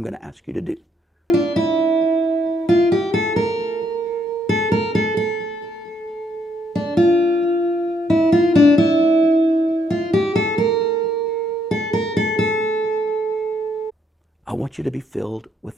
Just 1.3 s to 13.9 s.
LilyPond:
\new Staff \with { instrumentName = "Steel-string acoustic guitar" } { \time 4/4 \key a \phrygian \tempo 4 = 133 d'8 e'2~ e'8 f'8 g'8 | a'8 bes'2~ bes'8 a'8 bes'8 | a'8 a'2.~ a'8 | d'8 f'2~ f'8 e'8 f'8 |
d'8 e'2~ e'8 f'8 g'8 | a'8 bes'2~ bes'8 a'8 bes'8 | a'8 a'2.~ a'8 | }